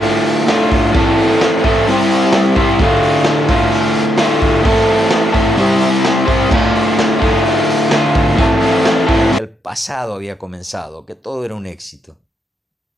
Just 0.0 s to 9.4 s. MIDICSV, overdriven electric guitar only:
0, 0, Header, 1, 2, 480
1, 0, Start_track
1, 0, Key_signature, -1, "minor"
1, 0, Tempo, 464756
1, 973, Time_signature, 4, 2, 24, 8
1, 9696, End_track
2, 0, Start_track
2, 0, Title_t, "Overdriven electric guitar"
2, 0, Program_c, 0, 29
2, 0, Note_on_c, 0, 38, 75
2, 0, Note_on_c, 0, 45, 78
2, 0, Note_on_c, 0, 50, 81
2, 0, Note_on_c, 0, 57, 81
2, 0, Note_on_c, 0, 65, 87
2, 471, Note_off_c, 0, 38, 0
2, 477, Note_off_c, 0, 65, 0
2, 482, Note_off_c, 0, 45, 0
2, 482, Note_off_c, 0, 57, 0
2, 483, Note_on_c, 0, 38, 82
2, 484, Note_off_c, 0, 50, 0
2, 494, Note_on_c, 0, 45, 80
2, 508, Note_on_c, 0, 50, 83
2, 509, Note_on_c, 0, 57, 87
2, 522, Note_on_c, 0, 65, 80
2, 947, Note_off_c, 0, 45, 0
2, 953, Note_off_c, 0, 38, 0
2, 960, Note_on_c, 0, 45, 105
2, 965, Note_off_c, 0, 50, 0
2, 965, Note_off_c, 0, 57, 0
2, 969, Note_on_c, 0, 52, 106
2, 972, Note_off_c, 0, 65, 0
2, 979, Note_on_c, 0, 57, 103
2, 982, Note_on_c, 0, 60, 112
2, 996, Note_on_c, 0, 64, 112
2, 998, Note_on_c, 0, 69, 113
2, 1668, Note_off_c, 0, 45, 0
2, 1673, Note_off_c, 0, 52, 0
2, 1677, Note_off_c, 0, 57, 0
2, 1679, Note_off_c, 0, 60, 0
2, 1679, Note_off_c, 0, 69, 0
2, 1684, Note_off_c, 0, 64, 0
2, 1691, Note_on_c, 0, 69, 89
2, 1697, Note_on_c, 0, 64, 86
2, 1710, Note_on_c, 0, 60, 77
2, 1721, Note_on_c, 0, 57, 83
2, 1726, Note_on_c, 0, 52, 84
2, 1733, Note_on_c, 0, 45, 80
2, 1914, Note_off_c, 0, 69, 0
2, 1917, Note_off_c, 0, 64, 0
2, 1921, Note_off_c, 0, 45, 0
2, 1924, Note_off_c, 0, 60, 0
2, 1925, Note_on_c, 0, 48, 94
2, 1929, Note_off_c, 0, 57, 0
2, 1932, Note_off_c, 0, 52, 0
2, 1936, Note_on_c, 0, 55, 110
2, 1939, Note_on_c, 0, 60, 111
2, 1947, Note_on_c, 0, 64, 101
2, 1958, Note_on_c, 0, 67, 101
2, 1964, Note_on_c, 0, 72, 110
2, 2623, Note_off_c, 0, 72, 0
2, 2629, Note_off_c, 0, 48, 0
2, 2631, Note_off_c, 0, 67, 0
2, 2634, Note_off_c, 0, 55, 0
2, 2636, Note_off_c, 0, 60, 0
2, 2636, Note_on_c, 0, 72, 93
2, 2640, Note_off_c, 0, 64, 0
2, 2644, Note_on_c, 0, 67, 93
2, 2653, Note_on_c, 0, 64, 92
2, 2660, Note_on_c, 0, 60, 81
2, 2668, Note_on_c, 0, 55, 81
2, 2676, Note_on_c, 0, 48, 82
2, 2865, Note_off_c, 0, 72, 0
2, 2869, Note_off_c, 0, 67, 0
2, 2873, Note_off_c, 0, 64, 0
2, 2877, Note_off_c, 0, 60, 0
2, 2881, Note_off_c, 0, 48, 0
2, 2881, Note_off_c, 0, 55, 0
2, 2885, Note_on_c, 0, 38, 101
2, 2896, Note_on_c, 0, 45, 96
2, 2911, Note_on_c, 0, 50, 106
2, 2921, Note_on_c, 0, 57, 116
2, 2929, Note_on_c, 0, 65, 111
2, 3588, Note_off_c, 0, 38, 0
2, 3590, Note_off_c, 0, 65, 0
2, 3593, Note_off_c, 0, 45, 0
2, 3601, Note_off_c, 0, 50, 0
2, 3602, Note_off_c, 0, 57, 0
2, 3603, Note_on_c, 0, 65, 98
2, 3615, Note_on_c, 0, 57, 89
2, 3620, Note_on_c, 0, 50, 86
2, 3630, Note_on_c, 0, 45, 77
2, 3641, Note_on_c, 0, 38, 80
2, 4294, Note_off_c, 0, 38, 0
2, 4306, Note_off_c, 0, 65, 0
2, 4306, Note_on_c, 0, 38, 85
2, 4308, Note_off_c, 0, 45, 0
2, 4312, Note_off_c, 0, 50, 0
2, 4313, Note_off_c, 0, 57, 0
2, 4320, Note_on_c, 0, 45, 86
2, 4324, Note_on_c, 0, 50, 81
2, 4336, Note_on_c, 0, 57, 93
2, 4341, Note_on_c, 0, 65, 82
2, 4767, Note_off_c, 0, 45, 0
2, 4775, Note_off_c, 0, 38, 0
2, 4779, Note_on_c, 0, 45, 105
2, 4784, Note_off_c, 0, 57, 0
2, 4788, Note_off_c, 0, 50, 0
2, 4792, Note_on_c, 0, 52, 98
2, 4796, Note_off_c, 0, 65, 0
2, 4796, Note_on_c, 0, 57, 96
2, 4800, Note_on_c, 0, 60, 105
2, 4810, Note_on_c, 0, 64, 118
2, 4815, Note_on_c, 0, 69, 120
2, 5484, Note_off_c, 0, 69, 0
2, 5494, Note_off_c, 0, 64, 0
2, 5496, Note_off_c, 0, 45, 0
2, 5496, Note_on_c, 0, 69, 90
2, 5502, Note_off_c, 0, 52, 0
2, 5504, Note_off_c, 0, 57, 0
2, 5506, Note_off_c, 0, 60, 0
2, 5506, Note_on_c, 0, 64, 88
2, 5518, Note_on_c, 0, 60, 77
2, 5522, Note_on_c, 0, 57, 89
2, 5525, Note_on_c, 0, 52, 75
2, 5535, Note_on_c, 0, 45, 71
2, 5730, Note_off_c, 0, 45, 0
2, 5734, Note_off_c, 0, 69, 0
2, 5734, Note_on_c, 0, 48, 100
2, 5739, Note_off_c, 0, 64, 0
2, 5745, Note_off_c, 0, 60, 0
2, 5747, Note_off_c, 0, 57, 0
2, 5749, Note_off_c, 0, 52, 0
2, 5753, Note_on_c, 0, 55, 108
2, 5759, Note_on_c, 0, 60, 93
2, 5764, Note_on_c, 0, 64, 101
2, 5774, Note_on_c, 0, 67, 99
2, 5776, Note_on_c, 0, 72, 113
2, 6444, Note_off_c, 0, 72, 0
2, 6455, Note_off_c, 0, 48, 0
2, 6456, Note_off_c, 0, 67, 0
2, 6456, Note_on_c, 0, 72, 100
2, 6464, Note_off_c, 0, 55, 0
2, 6467, Note_off_c, 0, 64, 0
2, 6468, Note_off_c, 0, 60, 0
2, 6469, Note_on_c, 0, 67, 83
2, 6480, Note_on_c, 0, 64, 81
2, 6483, Note_on_c, 0, 60, 78
2, 6492, Note_on_c, 0, 55, 81
2, 6500, Note_on_c, 0, 48, 78
2, 6696, Note_off_c, 0, 72, 0
2, 6702, Note_off_c, 0, 48, 0
2, 6702, Note_off_c, 0, 67, 0
2, 6706, Note_on_c, 0, 38, 95
2, 6708, Note_off_c, 0, 64, 0
2, 6709, Note_off_c, 0, 60, 0
2, 6712, Note_off_c, 0, 55, 0
2, 6716, Note_on_c, 0, 45, 111
2, 6725, Note_on_c, 0, 50, 110
2, 6735, Note_on_c, 0, 57, 117
2, 6737, Note_on_c, 0, 65, 113
2, 7413, Note_off_c, 0, 65, 0
2, 7423, Note_off_c, 0, 38, 0
2, 7424, Note_off_c, 0, 57, 0
2, 7425, Note_on_c, 0, 65, 92
2, 7428, Note_off_c, 0, 45, 0
2, 7432, Note_off_c, 0, 50, 0
2, 7436, Note_on_c, 0, 57, 84
2, 7445, Note_on_c, 0, 50, 76
2, 7451, Note_on_c, 0, 45, 77
2, 7463, Note_on_c, 0, 38, 77
2, 8140, Note_off_c, 0, 38, 0
2, 8144, Note_off_c, 0, 65, 0
2, 8148, Note_off_c, 0, 45, 0
2, 8150, Note_off_c, 0, 57, 0
2, 8153, Note_on_c, 0, 38, 80
2, 8154, Note_off_c, 0, 50, 0
2, 8160, Note_on_c, 0, 45, 73
2, 8174, Note_on_c, 0, 50, 87
2, 8177, Note_on_c, 0, 57, 90
2, 8191, Note_on_c, 0, 65, 88
2, 8625, Note_off_c, 0, 45, 0
2, 8629, Note_off_c, 0, 38, 0
2, 8637, Note_on_c, 0, 45, 93
2, 8639, Note_off_c, 0, 50, 0
2, 8641, Note_off_c, 0, 57, 0
2, 8648, Note_off_c, 0, 65, 0
2, 8649, Note_on_c, 0, 52, 110
2, 8658, Note_on_c, 0, 57, 110
2, 8664, Note_on_c, 0, 60, 113
2, 8668, Note_on_c, 0, 64, 102
2, 8680, Note_on_c, 0, 69, 113
2, 9350, Note_off_c, 0, 69, 0
2, 9353, Note_off_c, 0, 45, 0
2, 9359, Note_off_c, 0, 52, 0
2, 9363, Note_off_c, 0, 57, 0
2, 9363, Note_off_c, 0, 64, 0
2, 9363, Note_on_c, 0, 69, 93
2, 9366, Note_off_c, 0, 60, 0
2, 9376, Note_on_c, 0, 64, 89
2, 9380, Note_on_c, 0, 60, 86
2, 9391, Note_on_c, 0, 52, 82
2, 9394, Note_on_c, 0, 57, 79
2, 9406, Note_on_c, 0, 45, 66
2, 9595, Note_off_c, 0, 69, 0
2, 9602, Note_off_c, 0, 64, 0
2, 9604, Note_off_c, 0, 60, 0
2, 9605, Note_off_c, 0, 45, 0
2, 9610, Note_off_c, 0, 52, 0
2, 9610, Note_on_c, 0, 48, 101
2, 9611, Note_off_c, 0, 57, 0
2, 9625, Note_on_c, 0, 55, 91
2, 9630, Note_on_c, 0, 60, 98
2, 9637, Note_on_c, 0, 64, 109
2, 9644, Note_on_c, 0, 67, 104
2, 9647, Note_on_c, 0, 72, 107
2, 9696, Note_off_c, 0, 48, 0
2, 9696, Note_off_c, 0, 55, 0
2, 9696, Note_off_c, 0, 60, 0
2, 9696, Note_off_c, 0, 64, 0
2, 9696, Note_off_c, 0, 67, 0
2, 9696, Note_off_c, 0, 72, 0
2, 9696, End_track
0, 0, End_of_file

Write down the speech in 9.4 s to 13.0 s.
al pasado había comenzado, que todo era un éxito.